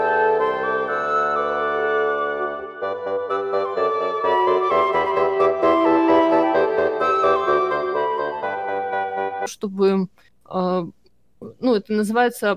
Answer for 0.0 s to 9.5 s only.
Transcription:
0.00 0.41 E2 medium
0.00 0.39 A4 medium
0.00 0.86 A4 loud
0.00 0.39 G5 medium
0.00 0.39 A5 loud
0.40 0.87 C2 medium
0.40 0.87 A4 medium
0.40 0.89 G5 medium
0.40 0.65 C6 loud
0.63 0.87 D6 loud
0.88 2.54 D2 medium
0.88 1.31 A4 medium
0.88 1.23 A4 medium
0.88 1.36 F#5 medium
0.88 1.37 E6 loud
1.36 2.55 A4 medium
1.36 1.63 B4 medium
1.36 2.55 F#5 medium
1.36 2.57 D6 medium
1.62 1.73 A4 medium
1.74 1.88 G4 medium
1.86 2.20 A4 medium
2.34 2.45 F#4 medium
2.58 2.64 G4 medium
2.71 2.76 A4 medium
2.81 2.92 G2 medium
2.81 2.92 B4 medium
2.81 3.31 B4 medium
2.81 2.92 D5 medium
3.05 3.16 G2 medium
3.05 3.16 B4 medium
3.05 3.16 D5 soft
3.29 3.40 G2 medium
3.29 3.76 G4 medium
3.29 3.40 B4 medium
3.29 3.40 D5 medium
3.29 3.36 E6 loud
3.52 3.63 G2 medium
3.52 3.63 B4 medium
3.52 3.63 D5 medium
3.52 3.67 D6 medium
3.66 3.77 C6 medium
3.76 3.87 F#2 medium
3.76 4.23 A4 medium
3.76 3.87 A4 medium
3.76 3.87 D5 medium
3.76 4.23 D6 loud
4.00 4.11 F#2 medium
4.00 4.11 A4 medium
4.00 4.11 D5 medium
4.23 4.34 F#2 medium
4.23 4.69 F#4 loud
4.23 4.34 A4 medium
4.23 4.34 D5 medium
4.23 4.48 B5 loud
4.47 4.57 F#2 medium
4.47 4.57 A4 medium
4.47 4.57 D5 medium
4.47 4.59 C6 medium
4.60 4.72 D6 loud
4.70 4.81 E2 medium
4.70 4.80 G4 medium
4.70 5.64 G4 medium
4.70 4.80 E5 medium
4.70 4.93 C6 loud
4.93 5.04 E2 medium
4.93 5.04 G4 medium
4.93 5.04 E5 medium
4.93 5.05 B5 loud
5.06 5.11 B5 loud
5.16 5.27 E2 medium
5.16 5.27 G4 medium
5.16 5.27 E5 medium
5.16 5.22 C6 loud
5.39 5.50 E2 loud
5.39 5.50 G4 medium
5.39 5.50 E5 medium
5.39 5.46 D6 loud
5.62 5.73 E2 loud
5.62 6.54 E4 loud
5.62 5.73 G4 medium
5.62 5.73 E5 medium
5.62 5.87 C6 loud
5.85 5.96 E2 medium
5.85 5.96 G4 medium
5.85 5.96 E5 medium
5.85 6.10 A5 loud
6.08 6.19 E2 loud
6.08 6.19 G4 medium
6.08 6.18 E5 medium
6.08 6.31 B5 loud
6.31 6.42 E2 medium
6.31 6.42 G4 medium
6.31 6.42 E5 medium
6.31 6.42 A5 loud
6.43 6.54 G5 loud
6.54 6.64 E2 loud
6.54 6.65 G4 medium
6.54 7.02 A4 medium
6.54 6.65 C5 medium
6.77 6.88 E2 loud
6.77 6.88 G4 medium
6.77 6.88 C5 medium
7.00 7.11 E2 medium
7.00 7.46 G4 loud
7.00 7.12 G4 medium
7.00 7.11 C5 medium
7.00 7.25 E6 loud
7.23 7.34 E2 loud
7.23 7.35 G4 medium
7.23 7.34 C5 medium
7.23 7.37 D6 loud
7.36 7.49 C6 loud
7.47 7.57 D2 medium
7.47 7.96 F#4 medium
7.47 7.58 F#4 medium
7.47 7.58 C5 medium
7.47 7.70 D6 loud
7.70 7.81 D2 medium
7.70 7.81 F#4 medium
7.70 7.81 C5 medium
7.70 7.76 C6 medium
7.94 8.05 D2 medium
7.94 8.05 F#4 medium
7.94 8.29 A4 medium
7.94 8.05 C5 medium
7.94 8.19 B5 loud
8.18 8.29 D2 medium
8.18 8.29 F#4 medium
8.18 8.30 C5 medium
8.18 8.31 C6 medium
8.31 8.43 A5 medium
8.42 8.54 G2 medium
8.42 8.54 G4 medium
8.42 8.54 B4 medium
8.42 9.46 B4 medium
8.42 9.46 G5 medium
8.67 8.79 G2 medium
8.67 8.79 G4 soft
8.67 8.79 B4 soft
8.92 9.03 G2 medium
8.92 9.03 G4 medium
8.92 9.03 B4 medium
9.17 9.28 G2 medium
9.17 9.28 G4 soft
9.17 9.28 B4 soft
9.41 9.46 G2 medium
9.41 9.46 G4 medium
9.41 9.46 B4 medium

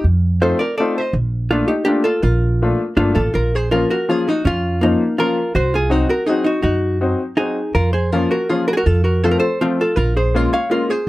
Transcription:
0.04 0.51 F2 medium
0.41 0.59 A3 medium
0.41 0.59 C4 medium
0.41 0.59 D#4 medium
0.41 0.59 F4 medium
0.41 0.59 A4 medium
0.41 0.60 C5 medium
0.59 0.76 A#4 medium
0.59 0.76 D5 medium
0.78 0.96 A3 medium
0.78 0.97 C4 medium
0.78 0.97 D#4 medium
0.78 0.97 F4 medium
0.78 0.94 A4 medium
0.78 0.96 D5 medium
0.98 1.13 C5 medium
0.98 1.15 D#5 medium
1.13 1.61 A#1 medium
1.51 1.68 A3 medium
1.51 1.68 A#3 medium
1.51 1.68 D4 medium
1.51 1.67 F4 medium
1.51 1.68 F4 medium
1.68 1.85 D#4 medium
1.68 1.84 G4 medium
1.85 2.05 A3 medium
1.85 2.05 A#3 medium
1.85 2.03 D4 medium
1.85 2.06 D4 medium
1.85 2.06 F4 medium
1.85 2.04 G4 loud
2.04 2.22 F4 medium
2.04 2.22 A4 medium
2.22 2.71 A#1 medium
2.22 2.93 F4 medium
2.22 2.97 A#4 medium
2.62 2.80 A3 medium
2.62 2.79 A#3 medium
2.62 2.80 D4 medium
2.62 2.80 F4 medium
2.97 3.14 G1 medium
2.97 3.16 A3 medium
2.97 3.17 A#3 medium
2.97 3.14 D4 medium
2.97 3.17 D4 medium
2.97 3.14 F4 medium
2.97 3.16 F4 medium
3.15 3.32 A1 medium
3.15 3.32 F4 medium
3.15 3.35 A4 medium
3.34 3.83 A#1 medium
3.34 3.51 F4 medium
3.34 3.56 A#4 medium
3.55 3.71 G#4 medium
3.55 3.72 C5 medium
3.71 3.90 F3 medium
3.71 3.90 A#3 medium
3.71 3.91 C#4 medium
3.71 3.89 F4 medium
3.71 3.91 F4 medium
3.71 3.90 A#4 medium
3.90 4.07 F#4 medium
3.90 4.11 A#4 medium
4.09 4.27 F3 medium
4.09 4.27 A#3 medium
4.09 4.27 C#4 medium
4.09 4.27 F4 medium
4.09 4.26 F4 medium
4.09 4.29 G#4 medium
4.29 4.45 D#4 medium
4.29 4.47 F#4 medium
4.45 4.92 F2 medium
4.45 4.79 C#4 medium
4.45 4.84 F4 loud
4.81 5.00 F3 medium
4.81 5.15 A#3 medium
4.81 5.01 A#3 medium
4.81 5.01 C#4 medium
4.81 5.20 D#4 medium
4.81 5.01 F4 medium
5.18 5.36 F3 medium
5.18 5.36 A#3 medium
5.18 5.37 C#4 medium
5.18 5.52 F4 medium
5.18 5.37 F4 medium
5.18 5.55 A#4 loud
5.55 6.02 C2 medium
5.55 5.72 F#4 medium
5.55 5.74 C5 medium
5.74 5.90 F4 medium
5.74 5.92 G#4 medium
5.90 6.09 F#3 medium
5.90 6.09 C4 medium
5.90 6.09 D#4 medium
5.90 6.08 D#4 medium
5.90 6.09 F#4 medium
5.90 6.08 F#4 medium
6.09 6.26 F#4 medium
6.09 6.27 A#4 medium
6.26 6.46 F#3 medium
6.26 6.47 C4 medium
6.26 6.43 D#4 medium
6.26 6.47 D#4 medium
6.26 6.47 F#4 medium
6.26 6.46 G#4 medium
6.44 6.61 D#4 medium
6.44 6.62 F#4 medium
6.62 7.12 F#2 medium
6.62 6.98 D#4 medium
6.62 6.98 F#4 medium
7.01 7.20 F#3 medium
7.01 7.20 C4 medium
7.01 7.20 D#4 medium
7.01 7.20 F#4 medium
7.37 7.57 F#3 medium
7.37 7.57 C4 soft
7.37 7.73 D#4 medium
7.37 7.58 D#4 medium
7.37 7.57 F#4 medium
7.37 7.75 G#4 medium
7.75 8.24 F2 medium
7.75 7.93 F4 medium
7.75 7.93 A#4 medium
7.93 8.12 G#4 soft
7.93 8.12 C5 medium
8.12 8.32 F3 medium
8.12 8.32 A#3 medium
8.12 8.32 C#4 medium
8.12 8.30 F4 medium
8.12 8.32 F4 medium
8.12 8.30 A#4 medium
8.31 8.48 F#4 medium
8.31 8.49 A#4 medium
8.49 8.69 F3 medium
8.49 8.68 A#3 soft
8.49 8.69 C#4 medium
8.49 8.68 F4 medium
8.49 8.67 F4 medium
8.49 8.67 G#4 medium
8.68 8.73 F#4 medium
8.68 8.73 A#4 medium
8.73 8.77 G#4 medium
8.77 8.86 F#4 medium
8.77 8.87 A#4 medium
8.86 9.34 F2 medium
8.86 9.04 F4 medium
8.86 9.04 A4 medium
9.04 9.22 F#4 medium
9.04 9.24 A#4 medium
9.24 9.43 F3 medium
9.24 9.43 A3 medium
9.24 9.43 C4 medium
9.24 9.43 F4 medium
9.24 9.31 A4 medium
9.24 9.31 C5 medium
9.31 9.38 A#4 medium
9.40 9.61 A4 medium
9.40 9.60 C5 medium
9.61 9.79 F3 medium
9.61 9.80 A3 medium
9.61 9.79 C4 medium
9.61 9.80 C4 medium
9.61 9.78 F4 medium
9.61 9.80 F4 medium
9.81 9.96 F4 medium
9.81 9.96 A4 medium
9.96 10.45 A#1 medium
9.96 10.14 F4 medium
9.96 10.16 A#4 loud
10.17 10.33 G#4 medium
10.17 10.37 C5 medium
10.34 10.53 G#3 medium
10.34 10.53 A#3 medium
10.34 10.53 C#4 medium
10.34 10.53 F4 medium
10.34 10.52 F4 medium
10.34 10.53 A#4 medium
10.53 10.70 C#5 medium
10.53 10.72 F5 medium
10.70 10.89 G#3 medium
10.70 10.89 A#3 medium
10.70 10.89 C#4 medium
10.70 10.88 F4 medium
10.70 10.89 F4 medium
10.70 10.91 A#4 medium
10.90 11.07 G#4 medium
10.90 11.09 C5 medium

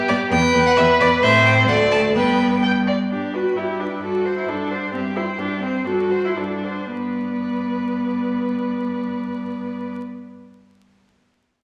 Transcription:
0.00 0.31 G4 medium
0.08 0.17 G2 medium
0.08 0.17 B3 medium
0.08 0.16 D5 loud
0.31 0.39 E2 loud
0.31 0.40 B3 medium
0.31 1.24 B4 loud
0.31 0.65 G5 loud
0.54 0.62 E2 medium
0.54 0.62 B3 medium
0.66 0.71 F#5 loud
0.77 0.85 E2 loud
0.77 0.86 B3 medium
0.77 0.85 E5 loud
0.99 1.08 E2 medium
0.99 1.07 B3 medium
0.99 1.08 D5 loud
1.22 1.69 A2 loud
1.22 1.69 C4 medium
1.22 1.67 C5 loud
1.22 1.45 E5 loud
1.45 1.53 G5 loud
1.67 2.14 D2 medium
1.67 2.16 A3 medium
1.67 2.14 D5 loud
1.67 1.76 F#5 loud
1.91 1.99 A5 loud
2.14 2.88 G2 medium
2.14 2.90 B3 medium
2.14 2.58 B4 medium
2.14 2.62 G5 loud
2.63 2.71 G5 medium
2.87 2.95 D5 medium
3.10 3.51 G2 soft
3.10 3.35 D4 medium
3.10 3.36 G4 soft
3.10 3.36 D5 soft
3.34 3.58 F#4 medium
3.34 3.58 B4 soft
3.34 3.59 G5 soft
3.56 3.97 G2 soft
3.56 3.81 E4 soft
3.56 3.81 G4 soft
3.56 3.82 D5 soft
3.80 4.02 D4 soft
3.80 4.03 B4 soft
3.80 4.03 G5 soft
4.02 4.42 G2 soft
4.02 4.36 F#4 medium
4.02 4.27 A4 soft
4.02 4.27 D5 soft
4.25 4.50 C5 soft
4.25 4.50 F#5 soft
4.38 4.50 E4 medium
4.48 4.88 G2 soft
4.48 4.93 D4 medium
4.48 4.72 A4 soft
4.48 4.72 D5 soft
4.70 4.93 C5 soft
4.70 4.93 F#5 soft
4.93 5.33 G2 soft
4.93 5.02 C4 medium
4.93 5.18 G4 soft
4.93 5.18 E5 soft
5.16 5.24 E4 medium
5.16 5.40 C5 soft
5.16 5.40 G5 soft
5.38 5.81 G2 medium
5.38 5.62 D4 medium
5.38 5.64 G4 soft
5.38 5.63 E5 soft
5.62 5.87 C4 medium
5.62 5.86 C5 soft
5.62 5.85 G5 soft
5.85 6.31 G2 soft
5.85 6.26 F#4 medium
5.85 6.13 A4 soft
5.85 6.11 D5 soft
6.10 6.39 C5 soft
6.10 6.38 F#5 soft
6.25 6.39 E4 medium
6.36 6.86 G2 soft
6.36 6.92 D4 soft
6.36 6.66 A4 soft
6.36 6.65 D5 soft
6.63 6.92 C5 soft
6.63 6.92 F#5 soft
6.92 9.93 G2 soft
6.92 9.93 B3 soft
6.92 9.93 B4 soft
6.92 9.93 D5 soft

